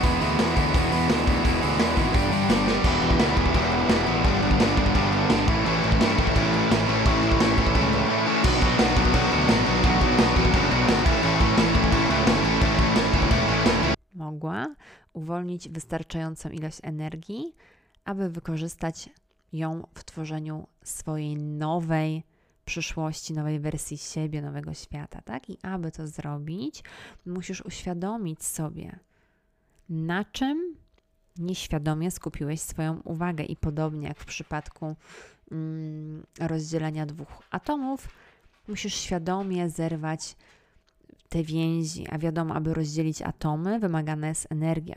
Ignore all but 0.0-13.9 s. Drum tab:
CC |----------------|----------------|x-x-x-x-x-x-x-x-|x-x-x-x-x-x-x-x-|
HH |o-o-o-o-o-o-o-o-|o-o-o-o-o-o-o---|----------------|----------------|
SD |----o-------o---|----o-------o-o-|----o-------o---|----o-------o---|
BD |o-----o-o-----o-|o-----o-o-------|o--o--ooo-------|o--o--ooo-----o-|

CC |x-x-x-x-x-x-x-x-|x-x-x-x-x-x-----|x-x-x-x-x-x-x-x-|x-x-x-x-x-x-x-x-|
HH |----------------|----------------|----------------|----------------|
SD |----o-------o---|----o-----------|----o-------o---|----o-------o---|
BD |---o--ooo-------|o--o--ooo-------|o-o---ooo-------|o-o---ooo-----o-|

CC |x-x-x-x-x-x-x-x-|x-x-x-x-x-x-x-x-|
HH |----------------|----------------|
SD |----o-------o---|----o-------o---|
BD |--o---ooo-------|o-o---ooo-------|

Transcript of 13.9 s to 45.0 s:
mogła uwolnić wystarczającą ilość energii, aby wykorzystać ją w tworzeniu swojej nowej przyszłości, nowej wersji siebie, nowego świata, tak? I aby to zrobić, musisz uświadomić sobie, na czym nieświadomie skupiłeś swoją uwagę. I podobnie jak w przypadku mm, rozdzielenia dwóch atomów, musisz świadomie zerwać te więzi, a wiadomo, aby rozdzielić atomy, wymagana jest energia.